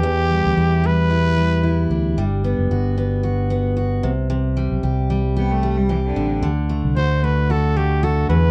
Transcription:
X:1
M:4/4
L:1/16
Q:"Swing 16ths" 1/4=113
K:Dmix
V:1 name="Trumpet"
G6 B8 z2 | z16 | z16 | z4 c2 B2 A2 G2 A2 B2 |]
V:2 name="Steel-string acoustic guitar"
E,,2 G,2 E2 G,2 E2 G,2 E2 D2 | G,2 B,2 F2 B,2 F2 B,2 F2 C,2 | C,2 G,2 G2 G,2 G2 G,2 G2 D2 | D,2 A,2 F2 A,2 F2 A,2 F2 E,,2 |]
V:3 name="Cello" clef=bass
z16 | z16 | z8 B, A,2 G, E, D,3 | z16 |]
V:4 name="Fingered electric bass" clef=bass
E,,3 D,, E,,8- E,,2 D,,2 | G,,,3 F,,, G,,,8- G,,,2 C,,2- | C,,3 B,,, C,,8- C,,2 A,,,2 | D,,3 C,, D,,8- D,,2 E,,2 |]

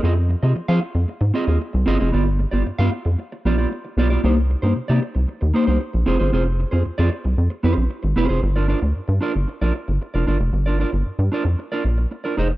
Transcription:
X:1
M:4/4
L:1/16
Q:1/4=114
K:Gphr
V:1 name="Clean electric guitar"
[CFAe] z2 [CFAe] z [CFAf] z4 [CFAe] [CFAe] z2 [CFAe] [CFAe] | [=B,FGd] z2 [B,FGd] z [B,FGf] z4 [B,FGd] [B,FGd] z2 [B,FGd] [B,FGd] | [B,EGc] z2 [B,EGc] z [B,EGd] z4 [B,EGc] [B,EGc] z2 [CFAc] [CFAc] | [CFAc] z2 [CFAc] z [CFAd] z4 [CFAc]2 z2 [CFAc] [CFAc] |
z [DFBd] [DFBd] z3 [DFBd] z2 [DFBd] z3 [DFBd] [DFBd] z | z [DFBd] [DFBd] z3 [DFBd] z2 [DFBd] z3 [DFBd] [EAce] z |]
V:2 name="Analog synth bass" clef=bass
F,,3 C, F, F, z F,, z A,, z E,, z C,, G,,, F,,, | G,,,3 G,,, G,, G,, z F,, z2 B,,,2 z2 =B,,,2 | C,,3 G,, C, C, z C,, z E,, z C,, z B,,, F,,, G,,, | F,,,3 F,, F,, F,, z C,, F,, z F,, B,,, z A,,, F,,, F,,, |
G,,,3 D,, G,, G,, z G,,, z B,,, z G,,, z F,,, G,,, F,,, | G,,,3 G,,, G,, G,, z F,, z2 B,,,2 z2 F,,,2 |]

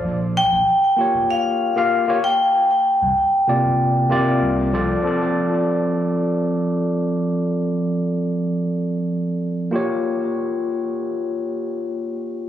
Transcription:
X:1
M:4/4
L:1/16
Q:1/4=96
K:F
V:1 name="Vibraphone"
z2 g6 f6 g2- | g12 z4 | z16 | z16 |
z16 |]
V:2 name="Tine electric piano"
z6 [B,FG_d]4- [B,FGd] [B,FGf]2 [B,FGd] z2 | z6 [C,B,Fd]4 [C,B,Fd]4 [F,FAd]2 | [F,CAd]16- | [F,CAd]12- [F,CAd]2 [B,FG_d]2- |
[B,FG_d]16 |]
V:3 name="Sub bass" clef=bass
B,,,2 z B,,, z3 F,,, z8 | z3 C,, z3 G,,, z2 G,,, z C,,3 z | z16 | z16 |
z16 |]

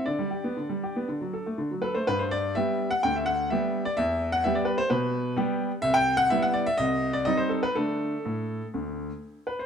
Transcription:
X:1
M:4/4
L:1/16
Q:1/4=125
K:G
V:1 name="Grand piano"
d12 z2 B c | B c d2 e3 f g e f2 e3 d | e3 f e d B c B4 z4 | e g2 f e f d e _e3 d e c A B |
A12 z2 B c |]
V:2 name="Grand piano" clef=bass
D, G, G B, D, G, G B, D, F, A A, D, F, A A, | G,,4 [G,B,G]4 D,,4 [G,B,G]4 | E,,4 [G,B,G]4 B,,4 [G,B,G]4 | C,,4 [G,B,E]4 C,,4 [G,C_E]4 |
[D,A,D]4 A,,4 D,,4 z4 |]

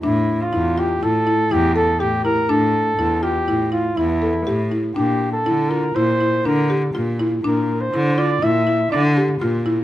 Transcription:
X:1
M:5/4
L:1/16
Q:1/4=122
K:Aphr
V:1 name="Flugelhorn"
E3 F3 G2 A4 G2 A2 G2 B2 | A6 G4 F2 E6 z2 | G3 A3 B2 c4 B2 z6 | B3 c3 d2 e4 d2 z6 |]
V:2 name="Marimba"
D4 E2 F2 E2 E2 E2 A2 G2 E2 | D4 E2 F2 E2 E2 E2 A2 G2 E2 | D4 E2 F2 E2 E2 D2 G2 F2 E2 | D4 E2 F2 E2 E2 D2 G2 F2 E2 |]
V:3 name="Cello" clef=bass
A,,4 E,,4 A,,4 E,,4 A,,4 | A,,4 E,,4 A,,4 E,,4 A,,4 | B,,4 D,4 B,,4 D,4 B,,4 | B,,4 D,4 B,,4 D,4 B,,4 |]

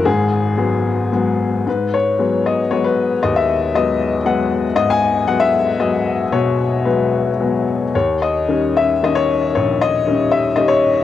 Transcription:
X:1
M:3/4
L:1/16
Q:1/4=114
K:G#m
V:1 name="Upright piano"
G8 z4 | B2 c4 d2 c B3 | d e3 d4 f3 z | d g3 f e3 d4 |
c4 B6 z2 | c2 d4 e2 d c3 | c2 d4 e2 d c3 |]
V:2 name="Upright piano" clef=bass
[G,,,G,,]4 [F,G,B,]4 [F,G,B,]4 | G,,4 [F,G,B,]4 [F,G,B,]4 | D,,4 [F,G,B,]4 [F,G,B,]4 | G,,4 [F,G,B,]4 [F,G,B,]4 |
B,,4 [F,G,B,]4 [F,G,B,]4 | D,,4 [D,=G,C]4 [D,G,C]4 | A,,,4 [D,=G,C]4 [D,G,C]4 |]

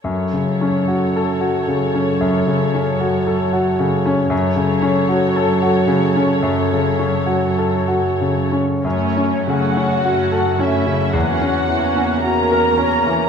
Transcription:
X:1
M:4/4
L:1/16
Q:1/4=55
K:F#m
V:1 name="Violin section"
z16 | z16 | c2 f4 e2 f4 ^a4 |]
V:2 name="Violin section"
[Ac]16 | [Ac]16 | C2 F4 E2 F4 ^A4 |]
V:3 name="Grand piano"
F,, C, C F A F C, C F,, C, C F A F C, C | F,, C, C F A F C, C F,, C, C F A F C, C | F,, C C, C F A C C, E,, C E, C F ^A C E, |]
V:4 name="Viola section"
z16 | z16 | [A,C]2 [A,C]2 [A,C]2 [A,C]2 [^A,C]2 [A,C]2 [A,C]2 [A,C]2 |]
V:5 name="Cello section" clef=bass
F,,16 | F,,16 | F,,4 F,,4 E,,4 E,,4 |]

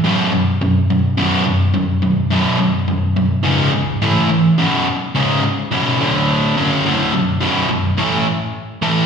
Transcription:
X:1
M:4/4
L:1/8
Q:1/4=106
K:Bm
V:1 name="Overdriven electric guitar" clef=bass
[B,,,F,,B,,] [B,,,F,,] [B,,,F,,] [B,,,F,,] [B,,,F,,B,,] [B,,,F,,] [B,,,F,,] [B,,,F,,] | [B,,,F,,B,,] [B,,,F,,] [B,,,F,,] [B,,,F,,] [C,,^G,,C,] [C,,G,,] [A,,E,A,] [A,,E,] | [B,,,F,,B,,] z [C,,^G,,C,] z [B,,,F,,B,,] [D,,A,,D,]2 [F,,C,F,] | [D,,A,,D,] [B,,,F,,] [B,,,F,,B,,] [B,,,F,,] [A,,E,A,] z2 [A,,E,A,] |]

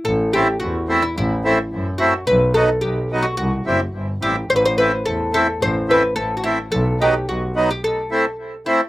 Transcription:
X:1
M:2/4
L:1/16
Q:1/4=108
K:none
V:1 name="Oud"
A2 G2 ^F3 E | E6 ^F2 | B2 A2 G3 ^F | ^F6 G2 |
c/2 B/2 c B2 A2 A2 | c2 B2 A3/2 ^F/2 E2 | A2 G2 ^F3 G | A4 z2 E2 |]
V:2 name="Accordion"
z2 [A,CE] z3 [A,CE] z | z2 [A,CE] z3 [A,CE] z | z2 [^F,B,^D] z3 [F,B,D] z | z2 [G,CE] z3 [G,CE] z |
z2 [A,CE] z3 [A,CE] z | z2 [A,CE] z3 [A,CE] z | z2 [^F,B,^D] z3 [F,B,D] z | z2 [A,CE] z3 [A,CE] z |]
V:3 name="Double bass" clef=bass
A,,,4 E,,4 | A,,,4 ^F,,4 | B,,,4 B,,,4 | C,,2 ^F,,,2 G,,,2 A,,,2 |
A,,,4 E,,4 | A,,,4 A,,,4 | B,,,4 B,,,4 | z8 |]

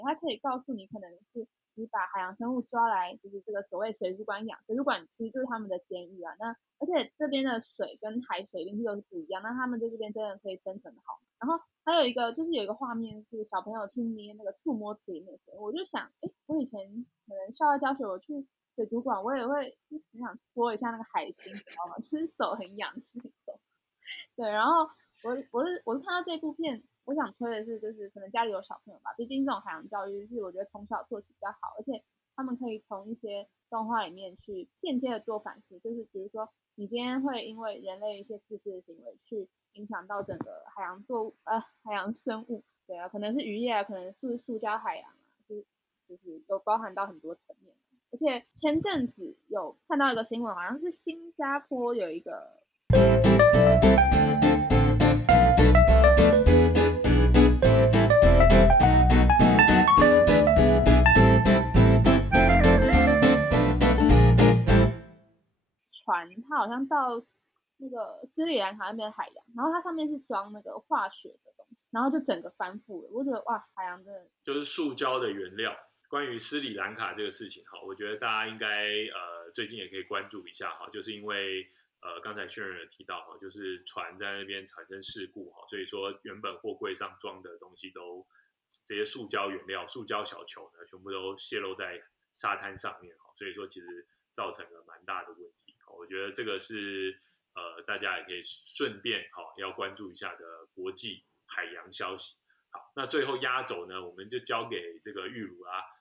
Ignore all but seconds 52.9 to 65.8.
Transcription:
X:1
M:4/4
L:1/8
Q:"Swing" 1/4=205
K:Am
V:1 name="Tine electric piano"
c2 z d2 e2 g- | g4- g z3 | f2 z e2 d2 B- | B4- B z3 |
c2 z d2 e2 g | ^f2 z ^g2 a2 ^c' | d3 e4 a- | a6 z2 |
z8 | z8 | z8 |]
V:2 name="Clarinet"
z8 | z8 | z8 | z8 |
z8 | z8 | z8 | z8 |
g f d c f d3- | d z6 z | c z6 z |]
V:3 name="Steel-string acoustic guitar"
[E,G,CEA] z [E,G,CEA] z [E,G,CEA] z [E,G,CEA] z | [D,F,CDA] z [D,F,CDA] z [D,F,CDA] z [D,F,CDA] z | [B,,F,A,DA] z [B,,F,A,DA] z [B,,F,A,DA] z [B,,F,A,DA] z | [E,B,D^G] z [E,B,DG] z [E,B,DG] z [E,B,DG] z |
[E,G,CEA] z [E,G,CEA] z [E,G,CEA] z [E,G,CEA] z | [B,,^F,A,^D^F] z [B,,F,A,DF] z [B,,F,A,DF] z [B,,F,A,DF] z | [E,B,D^G] z [E,B,DG] z [E,B,DG] z [E,B,DG] z | [E,G,CEA] z [E,G,CEA] z [E,G,CEA] z [E,G,CEA] z |
[F,CEA] z [F,CEA] [CEA] [D,F,CDA] z [D,F,CDA] z | [B,,F,A,DA] z [B,,F,A,DA] [A,DA] [F,_A,DF_B] z [F,A,DFB] z | [A,,E,G,CEA] z6 z |]
V:4 name="Steel-string acoustic guitar"
[E,G,CEA] z [E,G,CEA] z [E,G,CEA] z [E,G,CEA] z | [D,F,CDA] z [D,F,CDA] z [D,F,CDA] z [D,F,CDA] z | [B,,F,A,DAB] z [B,,F,A,DAB] z [B,,F,A,DAB] z [B,,F,A,DAB] z | [E,B,D^GB] z [E,B,DGB] z [E,B,DGB] z [E,B,DGB] z |
[E,G,CEA] z [E,G,CEA] z [E,G,CEA] z [E,G,CEA] z | [B,,^D,^F,B,^DA] z [B,,D,F,B,DA] z [B,,D,F,B,DA] z [B,,D,F,B,DA] z | [E,B,D^GB] z [E,B,DGB] z [E,B,DGB] z [E,B,DGB] z | [E,G,CEA] z [E,G,CEA] z [E,G,CEA] z [E,G,CEA] z |
[F,CEA] z [F,CEA] z [D,F,CDA] z [D,F,CDA] z | [B,,F,A,DAB] z [B,,F,A,DAB] z [D,F,_B,D_A] z [D,F,B,DA] z | [A,,E,G,CEA] z6 z |]
V:5 name="Upright bass" clef=bass
A,,,4 B,,,2 C,,2 | D,,4 A,,,4 | B,,,2 B,,,2 C,,2 D,,2 | E,,4 B,,,4 |
A,,,4 E,,,4 | B,,,4 ^C,,2 ^D,,2 | E,,2 D,,2 C,,2 B,,,2 | A,,,2 B,,,2 A,,,2 G,,,2 |
F,,,4 D,,4 | B,,,4 _B,,,4 | A,,, z6 z |]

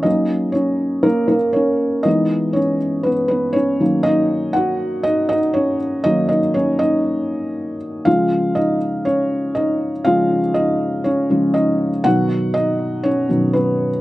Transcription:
X:1
M:4/4
L:1/16
Q:1/4=120
K:C#dor
V:1 name="Felt piano"
[Dd]4 [Cc]4 [A,A]2 [A,A]2 [Cc]4 | [Dd]4 [Cc]4 [B,B]2 [B,B]2 [Cc]4 | [Dd]4 [Ff]4 [Dd]2 [Dd]2 [Cc]4 | [Dd]2 [Dd]2 [Cc]2 [Dd]8 z2 |
[^E^e]4 [Dd]4 [Cc]4 [Dd]3 z | [^E^e]4 [Dd]4 [Cc]4 [Dd]3 z | [Ff]4 [Dd]4 [Cc]4 [B,B]3 z |]
V:2 name="Felt piano" clef=bass
[F,A,C]16 | [E,G,B,]6 z8 [D,F,A,]2- | [D,F,A,]12- [D,F,A,]2 z2 | [D,F,A,]2 z12 z2 |
[C,^E,G,]6 z8 z2 | [C,^E,G,]2 z8 [C,E,G,]2 z4 | [B,,D,F,]8- [B,,D,F,]2 [B,,D,F,]2 z4 |]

